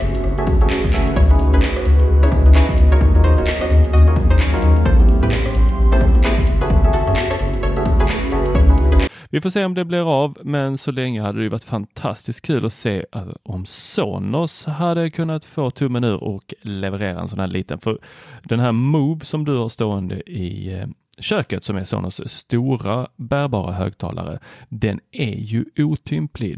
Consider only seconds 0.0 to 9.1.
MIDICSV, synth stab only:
0, 0, Header, 1, 2, 480
1, 0, Start_track
1, 0, Tempo, 461538
1, 1211, Time_signature, 4, 2, 24, 8
1, 9437, End_track
2, 0, Start_track
2, 0, Title_t, "Synth stab"
2, 0, Program_c, 0, 62
2, 399, Note_on_c, 0, 66, 85
2, 399, Note_on_c, 0, 69, 82
2, 399, Note_on_c, 0, 73, 79
2, 399, Note_on_c, 0, 76, 96
2, 400, Note_on_c, 0, 68, 82
2, 467, Note_off_c, 0, 66, 0
2, 467, Note_off_c, 0, 68, 0
2, 467, Note_off_c, 0, 69, 0
2, 467, Note_off_c, 0, 73, 0
2, 467, Note_off_c, 0, 76, 0
2, 638, Note_on_c, 0, 76, 109
2, 639, Note_on_c, 0, 66, 100
2, 639, Note_on_c, 0, 68, 92
2, 639, Note_on_c, 0, 69, 90
2, 639, Note_on_c, 0, 73, 91
2, 707, Note_off_c, 0, 66, 0
2, 707, Note_off_c, 0, 68, 0
2, 707, Note_off_c, 0, 69, 0
2, 707, Note_off_c, 0, 73, 0
2, 707, Note_off_c, 0, 76, 0
2, 973, Note_on_c, 0, 66, 88
2, 973, Note_on_c, 0, 68, 80
2, 973, Note_on_c, 0, 69, 79
2, 973, Note_on_c, 0, 73, 80
2, 974, Note_on_c, 0, 76, 96
2, 1135, Note_off_c, 0, 66, 0
2, 1135, Note_off_c, 0, 68, 0
2, 1135, Note_off_c, 0, 73, 0
2, 1136, Note_off_c, 0, 69, 0
2, 1136, Note_off_c, 0, 76, 0
2, 1358, Note_on_c, 0, 61, 97
2, 1358, Note_on_c, 0, 63, 87
2, 1358, Note_on_c, 0, 64, 88
2, 1358, Note_on_c, 0, 68, 88
2, 1358, Note_on_c, 0, 71, 109
2, 1562, Note_off_c, 0, 63, 0
2, 1562, Note_off_c, 0, 71, 0
2, 1563, Note_off_c, 0, 61, 0
2, 1563, Note_off_c, 0, 64, 0
2, 1563, Note_off_c, 0, 68, 0
2, 1598, Note_on_c, 0, 63, 75
2, 1598, Note_on_c, 0, 64, 76
2, 1598, Note_on_c, 0, 68, 79
2, 1598, Note_on_c, 0, 71, 93
2, 1599, Note_on_c, 0, 61, 83
2, 1717, Note_off_c, 0, 64, 0
2, 1717, Note_off_c, 0, 68, 0
2, 1717, Note_off_c, 0, 71, 0
2, 1718, Note_off_c, 0, 61, 0
2, 1718, Note_off_c, 0, 63, 0
2, 2317, Note_on_c, 0, 61, 98
2, 2318, Note_on_c, 0, 63, 89
2, 2318, Note_on_c, 0, 64, 90
2, 2318, Note_on_c, 0, 68, 88
2, 2318, Note_on_c, 0, 71, 107
2, 2522, Note_off_c, 0, 61, 0
2, 2522, Note_off_c, 0, 63, 0
2, 2522, Note_off_c, 0, 64, 0
2, 2523, Note_off_c, 0, 68, 0
2, 2523, Note_off_c, 0, 71, 0
2, 2558, Note_on_c, 0, 61, 82
2, 2558, Note_on_c, 0, 63, 77
2, 2558, Note_on_c, 0, 64, 74
2, 2558, Note_on_c, 0, 68, 75
2, 2558, Note_on_c, 0, 71, 89
2, 2628, Note_off_c, 0, 68, 0
2, 2629, Note_off_c, 0, 61, 0
2, 2629, Note_off_c, 0, 63, 0
2, 2629, Note_off_c, 0, 64, 0
2, 2629, Note_off_c, 0, 71, 0
2, 2650, Note_on_c, 0, 61, 87
2, 2650, Note_on_c, 0, 71, 95
2, 2651, Note_on_c, 0, 63, 81
2, 2651, Note_on_c, 0, 64, 81
2, 2651, Note_on_c, 0, 68, 80
2, 2759, Note_off_c, 0, 61, 0
2, 2759, Note_off_c, 0, 63, 0
2, 2759, Note_off_c, 0, 64, 0
2, 2759, Note_off_c, 0, 68, 0
2, 2759, Note_off_c, 0, 71, 0
2, 3036, Note_on_c, 0, 65, 88
2, 3037, Note_on_c, 0, 63, 93
2, 3037, Note_on_c, 0, 66, 83
2, 3037, Note_on_c, 0, 70, 86
2, 3037, Note_on_c, 0, 73, 103
2, 3242, Note_off_c, 0, 63, 0
2, 3242, Note_off_c, 0, 65, 0
2, 3242, Note_off_c, 0, 66, 0
2, 3242, Note_off_c, 0, 70, 0
2, 3242, Note_off_c, 0, 73, 0
2, 3276, Note_on_c, 0, 73, 109
2, 3277, Note_on_c, 0, 63, 98
2, 3277, Note_on_c, 0, 65, 92
2, 3277, Note_on_c, 0, 66, 91
2, 3277, Note_on_c, 0, 70, 89
2, 3482, Note_off_c, 0, 63, 0
2, 3482, Note_off_c, 0, 65, 0
2, 3482, Note_off_c, 0, 66, 0
2, 3482, Note_off_c, 0, 70, 0
2, 3482, Note_off_c, 0, 73, 0
2, 3516, Note_on_c, 0, 66, 85
2, 3516, Note_on_c, 0, 70, 82
2, 3516, Note_on_c, 0, 73, 99
2, 3517, Note_on_c, 0, 63, 92
2, 3517, Note_on_c, 0, 65, 83
2, 3636, Note_off_c, 0, 70, 0
2, 3637, Note_off_c, 0, 63, 0
2, 3637, Note_off_c, 0, 65, 0
2, 3637, Note_off_c, 0, 66, 0
2, 3637, Note_off_c, 0, 73, 0
2, 4237, Note_on_c, 0, 73, 96
2, 4238, Note_on_c, 0, 63, 86
2, 4238, Note_on_c, 0, 65, 79
2, 4239, Note_on_c, 0, 66, 80
2, 4239, Note_on_c, 0, 70, 80
2, 4306, Note_off_c, 0, 65, 0
2, 4306, Note_off_c, 0, 73, 0
2, 4307, Note_off_c, 0, 63, 0
2, 4307, Note_off_c, 0, 66, 0
2, 4307, Note_off_c, 0, 70, 0
2, 4716, Note_on_c, 0, 66, 88
2, 4717, Note_on_c, 0, 63, 96
2, 4717, Note_on_c, 0, 65, 89
2, 4717, Note_on_c, 0, 70, 91
2, 4717, Note_on_c, 0, 73, 106
2, 5039, Note_off_c, 0, 63, 0
2, 5039, Note_off_c, 0, 65, 0
2, 5039, Note_off_c, 0, 66, 0
2, 5039, Note_off_c, 0, 70, 0
2, 5039, Note_off_c, 0, 73, 0
2, 5197, Note_on_c, 0, 57, 99
2, 5197, Note_on_c, 0, 59, 91
2, 5197, Note_on_c, 0, 60, 90
2, 5197, Note_on_c, 0, 64, 92
2, 5197, Note_on_c, 0, 67, 106
2, 5402, Note_off_c, 0, 57, 0
2, 5402, Note_off_c, 0, 59, 0
2, 5402, Note_off_c, 0, 60, 0
2, 5402, Note_off_c, 0, 64, 0
2, 5402, Note_off_c, 0, 67, 0
2, 5437, Note_on_c, 0, 57, 83
2, 5437, Note_on_c, 0, 59, 78
2, 5437, Note_on_c, 0, 60, 77
2, 5437, Note_on_c, 0, 64, 76
2, 5437, Note_on_c, 0, 67, 91
2, 5557, Note_off_c, 0, 57, 0
2, 5557, Note_off_c, 0, 59, 0
2, 5557, Note_off_c, 0, 60, 0
2, 5557, Note_off_c, 0, 64, 0
2, 5557, Note_off_c, 0, 67, 0
2, 6157, Note_on_c, 0, 59, 89
2, 6158, Note_on_c, 0, 57, 96
2, 6158, Note_on_c, 0, 60, 88
2, 6158, Note_on_c, 0, 64, 90
2, 6158, Note_on_c, 0, 67, 108
2, 6362, Note_off_c, 0, 59, 0
2, 6362, Note_off_c, 0, 60, 0
2, 6363, Note_off_c, 0, 57, 0
2, 6363, Note_off_c, 0, 64, 0
2, 6363, Note_off_c, 0, 67, 0
2, 6397, Note_on_c, 0, 59, 76
2, 6397, Note_on_c, 0, 67, 92
2, 6398, Note_on_c, 0, 57, 84
2, 6398, Note_on_c, 0, 60, 75
2, 6398, Note_on_c, 0, 64, 74
2, 6468, Note_off_c, 0, 57, 0
2, 6468, Note_off_c, 0, 59, 0
2, 6468, Note_off_c, 0, 64, 0
2, 6468, Note_off_c, 0, 67, 0
2, 6469, Note_off_c, 0, 60, 0
2, 6491, Note_on_c, 0, 57, 87
2, 6491, Note_on_c, 0, 59, 79
2, 6491, Note_on_c, 0, 64, 78
2, 6491, Note_on_c, 0, 67, 100
2, 6492, Note_on_c, 0, 60, 78
2, 6599, Note_off_c, 0, 57, 0
2, 6599, Note_off_c, 0, 59, 0
2, 6599, Note_off_c, 0, 60, 0
2, 6599, Note_off_c, 0, 64, 0
2, 6599, Note_off_c, 0, 67, 0
2, 6876, Note_on_c, 0, 69, 88
2, 6877, Note_on_c, 0, 66, 95
2, 6877, Note_on_c, 0, 68, 85
2, 6877, Note_on_c, 0, 73, 86
2, 6877, Note_on_c, 0, 76, 105
2, 7081, Note_off_c, 0, 69, 0
2, 7082, Note_off_c, 0, 66, 0
2, 7082, Note_off_c, 0, 68, 0
2, 7082, Note_off_c, 0, 73, 0
2, 7082, Note_off_c, 0, 76, 0
2, 7117, Note_on_c, 0, 66, 101
2, 7117, Note_on_c, 0, 68, 91
2, 7117, Note_on_c, 0, 69, 91
2, 7117, Note_on_c, 0, 73, 93
2, 7117, Note_on_c, 0, 76, 111
2, 7322, Note_off_c, 0, 66, 0
2, 7322, Note_off_c, 0, 68, 0
2, 7322, Note_off_c, 0, 69, 0
2, 7322, Note_off_c, 0, 73, 0
2, 7322, Note_off_c, 0, 76, 0
2, 7356, Note_on_c, 0, 66, 94
2, 7356, Note_on_c, 0, 69, 82
2, 7356, Note_on_c, 0, 73, 84
2, 7356, Note_on_c, 0, 76, 103
2, 7357, Note_on_c, 0, 68, 84
2, 7476, Note_off_c, 0, 66, 0
2, 7476, Note_off_c, 0, 73, 0
2, 7476, Note_off_c, 0, 76, 0
2, 7477, Note_off_c, 0, 68, 0
2, 7477, Note_off_c, 0, 69, 0
2, 8078, Note_on_c, 0, 66, 86
2, 8078, Note_on_c, 0, 68, 79
2, 8078, Note_on_c, 0, 69, 80
2, 8078, Note_on_c, 0, 73, 82
2, 8078, Note_on_c, 0, 76, 96
2, 8146, Note_off_c, 0, 66, 0
2, 8146, Note_off_c, 0, 69, 0
2, 8146, Note_off_c, 0, 73, 0
2, 8146, Note_off_c, 0, 76, 0
2, 8147, Note_off_c, 0, 68, 0
2, 8319, Note_on_c, 0, 76, 107
2, 8320, Note_on_c, 0, 66, 100
2, 8320, Note_on_c, 0, 68, 91
2, 8320, Note_on_c, 0, 69, 91
2, 8320, Note_on_c, 0, 73, 90
2, 8387, Note_off_c, 0, 66, 0
2, 8387, Note_off_c, 0, 68, 0
2, 8387, Note_off_c, 0, 73, 0
2, 8387, Note_off_c, 0, 76, 0
2, 8388, Note_off_c, 0, 69, 0
2, 8653, Note_on_c, 0, 66, 86
2, 8653, Note_on_c, 0, 69, 81
2, 8653, Note_on_c, 0, 73, 78
2, 8653, Note_on_c, 0, 76, 94
2, 8654, Note_on_c, 0, 68, 79
2, 8815, Note_off_c, 0, 69, 0
2, 8815, Note_off_c, 0, 76, 0
2, 8816, Note_off_c, 0, 66, 0
2, 8816, Note_off_c, 0, 68, 0
2, 8816, Note_off_c, 0, 73, 0
2, 9040, Note_on_c, 0, 61, 97
2, 9040, Note_on_c, 0, 63, 87
2, 9040, Note_on_c, 0, 68, 91
2, 9040, Note_on_c, 0, 71, 108
2, 9041, Note_on_c, 0, 64, 88
2, 9243, Note_off_c, 0, 61, 0
2, 9243, Note_off_c, 0, 68, 0
2, 9243, Note_off_c, 0, 71, 0
2, 9244, Note_off_c, 0, 63, 0
2, 9244, Note_off_c, 0, 64, 0
2, 9279, Note_on_c, 0, 61, 85
2, 9279, Note_on_c, 0, 63, 76
2, 9280, Note_on_c, 0, 64, 75
2, 9280, Note_on_c, 0, 68, 75
2, 9280, Note_on_c, 0, 71, 93
2, 9398, Note_off_c, 0, 61, 0
2, 9398, Note_off_c, 0, 63, 0
2, 9398, Note_off_c, 0, 64, 0
2, 9398, Note_off_c, 0, 68, 0
2, 9398, Note_off_c, 0, 71, 0
2, 9437, End_track
0, 0, End_of_file